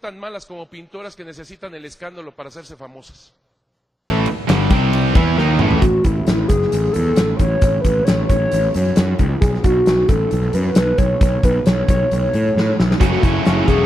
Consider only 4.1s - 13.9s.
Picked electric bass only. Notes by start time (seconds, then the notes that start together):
Already playing: A1
4.50 G1
4.71 C2
5.16 E2
5.39 D#2
5.61 A1
5.82 A1
6.05 A1
6.29 A1
6.50 F#1
6.74 A1
6.96 E2
7.19 A1
7.40 A1
7.62 A1
7.85 A1
8.09 A1
8.30 A1
8.53 A1
8.76 F#2
8.98 F#2
9.19 C#2
9.42 B1
9.65 B1
9.88 B1
10.09 A1
10.33 B1
10.54 F#2
10.77 B1
10.99 B1
11.21 B1
11.43 B1
11.67 B1
11.89 B1
12.12 B1
12.34 A2
12.57 A2
12.80 B1
13.01 F#1
13.23 F#1
13.47 F#1
13.69 E1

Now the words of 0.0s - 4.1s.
tan malas como pintoras que necesitan el escándalo para hacerse famosas.